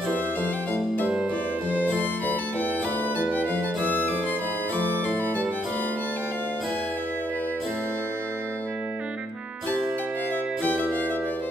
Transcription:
<<
  \new Staff \with { instrumentName = "Violin" } { \time 6/8 \key c \major \tempo 4. = 63 e''8 f''16 g''16 f''8 e''8 d''8 c''8 | \key a \minor c'''8 b''16 a''16 g''8 b''8 a''16 g''16 f''16 a''16 | e'''8 d'''16 c'''16 b''8 d'''8 c'''16 b''16 a''16 g''16 | b''8 a''16 g''16 f''8 gis''8 e''8 b'8 |
a'4. r4. | \key c \major a''8 g''16 f''16 e''8 g''16 e''16 f''16 e''16 d''16 c''16 | }
  \new Staff \with { instrumentName = "Oboe" } { \time 6/8 \key c \major c''4 r8 c''4. | \key a \minor a'4. b'4. | gis'4. a'4. | f'4. e'4. |
c'4. e'8 d'16 c'16 b8 | \key c \major e'4. g'4. | }
  \new Staff \with { instrumentName = "Harpsichord" } { \time 6/8 \key c \major <c' g' c''>2. | \key a \minor <a f' c''>4. <a f' d''>4. | <gis e' d''>4. <a f' c''>4. | <b f' d''>4. <b e' b'>4. |
<c' e' a'>2. | \key c \major <c' e' g'>4. <c' e' g'>4. | }
  \new Staff \with { instrumentName = "Harpsichord" } { \clef bass \time 6/8 \key c \major e,8 f,8 a,8 g,8 e,8 f,8 | \key a \minor f,8 d,8 e,8 d,8 e,8 f,8 | e,8 f,8 gis,8 f,8 a,8 g,8 | d,4. e,4. |
a,2~ a,8 r8 | \key c \major c4. e,4. | }
  \new Staff \with { instrumentName = "Bassoon" } { \clef bass \time 6/8 \key c \major e,8 f,8 a,8 g,8 e,8 f,8 | \key a \minor f,8 d,8 e,8 d,8 e,8 f,8 | e,8 f,8 gis,8 f,8 a,8 g,8 | d,4. e,4. |
a,2~ a,8 r8 | \key c \major c4. e,4. | }
>>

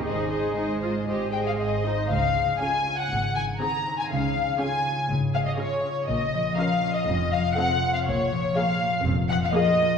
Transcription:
<<
  \new Staff \with { instrumentName = "Violin section" } { \time 4/4 \key aes \major \tempo 4 = 121 aes'2~ aes'8 g''16 f''16 ees''4 | \key des \major f''4 aes''8. ges''8. aes''8 bes''8. aes''16 | f''4 aes''4 r8 f''16 ees''16 des''4 | ees''4 f''8. ees''8. f''8 ges''8. f''16 |
des''4 f''4 r8 ges''16 f''16 ees''4 | }
  \new Staff \with { instrumentName = "Violin section" } { \time 4/4 \key aes \major << { r2 r8 g''16 f''16 ees''4 | \key des \major f''4 aes''8. ges''8. aes''8 bes''8. aes''16 | f''4 aes''4 r8 f''16 ees''16 des''4 | ees''4 f''8. ees''8. f''8 ges''8. f''16 |
des''4 f''4 r8 ges''16 f''16 ees''4 | } \\ { <c'' ees''>8 <c'' ees''>8 <c'' ees''>8 <c'' ees''>8 <c'' ees''>8 <c'' ees''>8 <c'' ees''>8 <c'' ees''>8 | r1 | r1 | r1 |
r1 | } >> }
  \new Staff \with { instrumentName = "Viola section" } { \time 4/4 \key aes \major <ees' aes'>8 <ees' aes'>8 ees'8 f'8 g'8 aes'4 ees'8 | \key des \major r4 <des' aes'>4 r4 <c' aes'>4 | r4 <des' aes'>4 r4 <des' aes'>4 | r4 <des' bes'>4 r4 <c' a'>4 |
r4 <bes aes'>4 r4 <bes aes'>4 | }
  \new Staff \with { instrumentName = "Harp" } { \time 4/4 \key aes \major <aes, c' ees' aes'>1~ | \key des \major <aes, c' ees' aes'>1 | r1 | r1 |
r1 | }
  \new Staff \with { instrumentName = "Harp" } { \time 4/4 \key aes \major r1 | \key des \major des8 aes8 f'8 des'8 aes,8 ees8 ees'8 c'8 | des8 aes8 f'8 des'8 des8 aes8 f'8 des'8 | bes,8 f8 f'8 des'8 f,8 c8 f'8 c'8 |
bes,8 f8 f'8 bes8 bes,8 f8 f'8 bes8 | }
  \new Staff \with { instrumentName = "Cello section" } { \clef bass \time 4/4 \key aes \major aes2. r4 | \key des \major des,4 r4 aes,4 r4 | des4 r4 aes,4 r4 | bes,4 r4 f,4 r4 |
bes,4 r4 f,4 r4 | }
  \new Staff \with { instrumentName = "Double bass section" } { \clef bass \time 4/4 \key aes \major aes,,4 aes,,4 aes,,4 aes,,4 | \key des \major des,4 r4 aes,,4 r4 | des,4 r4 aes,,4 r4 | bes,,4 r4 f,,4 r4 |
bes,,4 r4 f,,4 r4 | }
>>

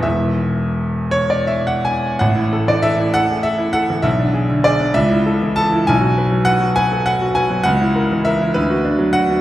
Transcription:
\new Staff \with { instrumentName = "Grand piano" } { \time 6/8 \key a \major \tempo 4. = 66 << { e''4. cis''16 d''16 e''16 fis''16 gis''8 | fis''8. d''16 e''8 fis''8 e''8 fis''8 | e''4 d''8 e''4 a''8 | gis''4 fis''8 gis''8 fis''8 gis''8 |
fis''4 e''8 b'4 fis''8 | } \\ { <e,, e, e b gis'>2. | a,,16 e'16 a'16 e16 a'16 e'16 a'16 gis'16 a'16 e'16 a'16 e16 | b,,16 d'16 gis'16 d16 gis'16 d'16 cis,16 e'16 a'16 e16 a'16 e'16 | b,,16 fis'16 b'16 fis16 b'16 fis'16 b'16 a'16 b'16 fis'16 b'16 fis16 |
cis,16 e'16 ais'16 e16 ais'16 e'16 d,16 fis'16 d'16 fis16 fis'16 d'16 | } >> }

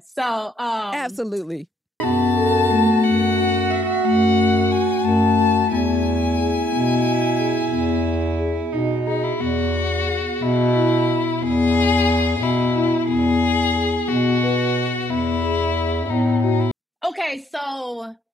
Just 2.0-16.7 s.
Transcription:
<<
  \new Staff \with { instrumentName = "Violin" } { \time 11/8 \key e \major \tempo 4 = 90 a''4. fis''4 e''8 fis''4 gis''8 a''4 | gis''1~ gis''8 r8 dis'16 e'16 | fis'4. e'4. gis'4. e'4 | gis'4. fis'4. e'4. dis'8 dis'16 e'16 | }
  \new Staff \with { instrumentName = "Cello" } { \time 11/8 \key e \major fis'1~ fis'4. | e'1~ e'8 dis'4 | r1 r4. | r1 r4. | }
  \new Staff \with { instrumentName = "Marimba" } { \time 11/8 \key e \major b8 a'8 a4 fis'4 a4 fis'8 a8 fis'8 | b4 gis'8 b4 gis'8 b4 gis'8 dis'8 gis'8 | b4 gis'8 b8 e'4 b8 gis'4 b8 e'8 | b4 gis'8 b8 b'4 b8 gis'4 b8 fis'8 | }
  \new Staff \with { instrumentName = "Bass clarinet" } { \clef bass \time 11/8 \key e \major fis,4. fis,4. fis,4. fis,4 | e,4. b,4. e,4. b,4 | e,4. b,4. e,4. b,4 | e,4. b,4. e,4. a,4 | }
>>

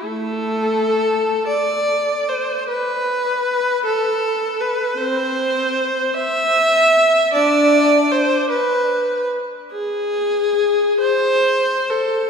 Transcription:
\new Staff \with { instrumentName = "Viola" } { \time 6/8 \key a \dorian \tempo 4. = 50 <a a'>4. d''4 c''8 | b'4. a'4 b'8 | \key c \major <c' c''>4. e''4. | <d' d''>4 c''8 b'4 r8 |
gis'4. c''4 a'8 | }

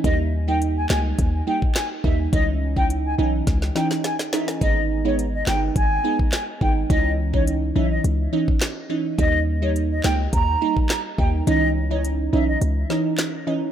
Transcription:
<<
  \new Staff \with { instrumentName = "Flute" } { \time 4/4 \key gis \minor \tempo 4 = 105 dis''16 r8 g''16 r16 gis''16 gis''16 r8. g''16 r16 gis''16 r16 e''16 r16 | dis''16 r8 g''16 r16 gis''16 gis''16 r8. g''16 r16 gis''16 r16 e''16 r16 | dis''8 r16 cis''16 r16 dis''16 g''16 r16 gis''8. r16 gis''16 r16 g''16 r16 | dis''8 r16 cis''16 r8 e''16 dis''16 r2 |
dis''8 r16 cis''16 r16 dis''16 g''16 r16 ais''8. r16 ais''16 r16 g''16 r16 | dis''8 r16 cis''16 r8 e''16 dis''16 r2 | }
  \new Staff \with { instrumentName = "Synth pluck" } { \time 4/4 \key gis \minor <g ais dis'>8. <g ais dis'>8. <g ais dis'>8 r8 <g ais dis'>16 r8. <g ais dis'>16 r16 | <e cis' dis'>8. <e cis' dis'>8. <e cis' dis'>8 r8 <e cis' dis'>16 r8. <e cis' dis'>16 r16 | <gis b dis'>8. <gis b dis'>8. <gis b dis'>8 r8 <gis b dis'>16 r8. <gis b dis'>16 r16 | <e cis' dis'>8. <e cis' dis'>8. <e cis' dis'>8 r8 <e cis' dis'>16 r8. <e cis' dis'>16 r16 |
<g ais dis'>8. <g ais dis'>8. <g ais dis'>8 r8 <g ais dis'>16 r8. <g ais dis'>16 r16 | <e cis' dis'>8. <e cis' dis'>8. <e cis' dis'>8 r8 <e cis' dis'>16 r8. <e cis' dis'>16 r16 | }
  \new Staff \with { instrumentName = "808-style bass" } { \clef bass \time 4/4 \key gis \minor dis,4. cis,8 dis,8 r4 dis,8 | cis,4. b,,8 cis,8 r4. | gis,,4. g,,8 gis,,8 r4 gis,,8 | cis,4. b,,8 cis,8 r4. |
dis,4. cis,8 dis,8 r4 dis,8 | cis,4. b,,8 cis,8 r4. | }
  \new DrumStaff \with { instrumentName = "Drums" } \drummode { \time 4/4 <hh bd>4 hh8 <hc sn>8 <hh bd>8. bd16 <hc hh sn>8 bd8 | <hh bd>8. bd16 hh4 <hh bd sn>16 sn16 sn16 sn16 <hh sn>16 sn16 sn16 sn16 | <hh bd>4 hh8 <hc sn>8 <hh bd>8. bd16 <hc hh sn>8 bd8 | <hh bd>8. bd16 hh4 hh8. bd16 <hc hh sn>4 |
<hh bd>4 hh8 <hc sn>8 <hh bd>8. bd16 <hc hh sn>8 bd8 | hh4 hh4 hh8 sn8 <hc hh sn>4 | }
>>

